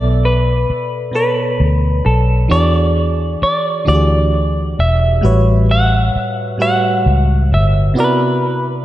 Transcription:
Already playing: B1 B2 B3 A4 D5
0.25 B4
0.70 muted fingered electric bass stroke
1.11 B2 B3 A4
1.15 B4 C#5
1.60 D2
2.06 B1 A4
2.48 E2 E3 D4 F#4 G#4 D5
2.53 D5
3.42 D5, muted fingered electric bass stroke
3.85 D2 E3 D4 F#4 G4 D5
3.89 D5
3.95 G#4
4.79 E1 E5
5.21 A1 A2 G3 F#4 B4
5.26 C#5
5.71 F#5
6.16 muted fingered electric bass stroke
6.36 E5
6.58 A2 G3 F#4 B4
6.62 C#5 F#5
7.06 C#2
7.52 G1 E5
7.94 C3 B3 E4 F#4
7.98 B4 D5

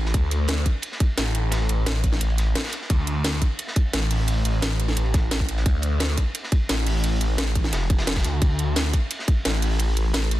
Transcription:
Already playing: A1
0.05 snare
0.14 D2, kick, closed hi-hat, ride
0.31 closed hi-hat, ride
0.48 snare, closed hi-hat, ride
0.58 snare
0.66 kick, closed hi-hat, ride
0.82 closed hi-hat, ride
0.92 snare
1.00 kick, closed hi-hat, ride
1.18 A1, snare, closed hi-hat, ride
1.35 closed hi-hat, ride
1.52 snare, closed hi-hat, ride
1.60 snare
1.69 A1, closed hi-hat, ride
1.86 snare, closed hi-hat, ride
1.95 ride
2.04 kick, closed hi-hat, ride
2.12 snare
2.21 A1, closed hi-hat, ride
2.30 ride
2.37 snare, closed hi-hat, ride
2.55 snare, closed hi-hat, ride
2.64 snare, ride
2.68 snare, ride
2.73 closed hi-hat, ride
2.81 snare
2.90 D2, kick, closed hi-hat, ride
3.07 closed hi-hat, ride
3.24 snare, closed hi-hat, ride
3.33 snare
3.42 kick, closed hi-hat, ride
3.59 closed hi-hat, ride
3.67 snare
3.76 kick, closed hi-hat, ride
3.93 A1, snare, closed hi-hat, ride
4.11 closed hi-hat, open hi-hat
4.28 closed hi-hat, ride
4.45 A1, closed hi-hat, ride
4.62 snare, closed hi-hat, ride
4.71 ride
4.80 closed hi-hat, ride
4.88 snare
4.96 A1, closed hi-hat, ride
5.06 ride
5.14 kick, snare, closed hi-hat, ride
5.31 snare, closed hi-hat
5.40 kick
5.49 closed hi-hat, ride
5.57 snare
5.66 D2, kick, closed hi-hat, ride
5.82 closed hi-hat, ride
6.00 snare, closed hi-hat, ride
6.09 snare
6.18 kick, closed hi-hat, ride
6.35 closed hi-hat, ride
6.43 snare
6.52 kick, closed hi-hat, ride
6.69 A1, snare, closed hi-hat, ride
6.87 closed hi-hat, open hi-hat
7.04 closed hi-hat, ride
7.21 A1, closed hi-hat, ride
7.38 snare, closed hi-hat, ride
7.47 ride
7.55 kick, closed hi-hat, ride
7.64 snare
7.73 F1, snare, closed hi-hat, ride
7.81 snare
7.90 kick, closed hi-hat, ride
7.98 snare, ride
8.07 snare, closed hi-hat, ride
8.11 snare, ride
8.15 kick, snare, ride
8.20 snare, ride
8.24 D2, closed hi-hat, ride
8.42 D2, kick, closed hi-hat, ride
8.59 closed hi-hat, ride
8.76 snare, closed hi-hat, ride
8.85 snare
8.93 kick, closed hi-hat, ride
9.11 closed hi-hat, ride
9.19 snare
9.28 kick, closed hi-hat, ride
9.45 A1, snare, closed hi-hat, ride
9.62 closed hi-hat, open hi-hat
9.79 closed hi-hat, ride
9.96 A1, closed hi-hat, ride
10.14 snare, closed hi-hat, ride
10.22 ride
10.31 closed hi-hat, ride

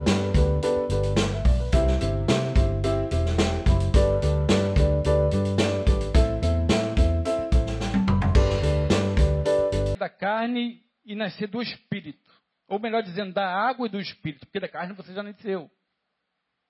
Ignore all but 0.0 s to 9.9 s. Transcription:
Already playing: G2
0.06 G2 B3 D4 G4 A4 B4, snare, closed hi-hat
0.34 D2 B3 D4 G4 A4 B4, kick, closed hi-hat
0.63 B3 D4 G4 A4 B4, closed hi-hat
0.76 muted fingered electric bass stroke
0.89 G1 B3 D4 G4 A4 B4, closed hi-hat
1.03 closed hi-hat
1.16 B4, snare, closed hi-hat
1.33 E5
1.45 B1 D5, kick, open hi-hat
1.60 B4
1.72 C2 C3 C4 E4 G4 C5 E5, kick, closed hi-hat
1.87 snare
2.01 G1 C4 E4 G4 C5 E5, closed hi-hat
2.28 C3 C4 E4 G4 C5 E5, snare, closed hi-hat
2.56 G1 C4 E4 G4 C5 E5, kick, closed hi-hat
2.84 C4 E4 G4 C5 E5, closed hi-hat
3.11 E1 C4 E4 G4 C5 E5, closed hi-hat
3.25 snare
3.38 C4 E4 G4 C5 E5 G5, snare, closed hi-hat
3.66 F#1 C4 E4 G4 C5 E5 B5, kick, closed hi-hat
3.80 closed hi-hat
3.94 G1 G2 D4 G4 A4 B4 D5, kick, closed hi-hat
4.22 D2 D4 G4 A4 B4 D5, closed hi-hat
4.49 G2 D4 G4 A4 B4 D5, snare, closed hi-hat
4.76 D2 D4 G4 A4 B4 D5, kick, closed hi-hat
5.04 D2 D4 G4 A4 B4 D5, closed hi-hat
5.31 G2 D4 G4 A4 B4 D5, closed hi-hat
5.45 closed hi-hat
5.58 D4 G4 A4 B4 D5, snare, closed hi-hat
5.87 G#1 D4 G4 A4 B4 D5, kick, closed hi-hat
6.01 closed hi-hat
6.14 A1 A2 C4 E4 A4 C5 E5, kick, closed hi-hat
6.42 E2 C4 E4 A4 C5 E5, closed hi-hat
6.69 A2 C4 E4 A4 C5 E5, snare, closed hi-hat
6.97 E2 C4 E4 A4 C5 E5, kick, closed hi-hat
7.25 C4 E4 A4 C5 E5, closed hi-hat
7.38 muted fingered electric bass stroke
7.52 A1 C4 E4 A4 C5 E5, kick, closed hi-hat
7.66 snare
7.80 G5, snare
7.94 A5, high tom
8.07 F#1 B5, mid tom
8.21 C6, floor tom
8.35 G1 G2 D4 G4 A4 B4 D5, kick, crash
8.50 snare
8.62 D2 D4 G4 A4 B4 D5, closed hi-hat
8.90 G2 D4 G4 A4 B4 D5, snare, closed hi-hat
9.17 D2 D4 G4 A4 B4 D5, kick, closed hi-hat
9.45 D4 G4 A4 B4 D5, closed hi-hat
9.58 muted fingered electric bass stroke
9.72 G1 D4 G4 A4 B4 D5, closed hi-hat
9.86 closed hi-hat

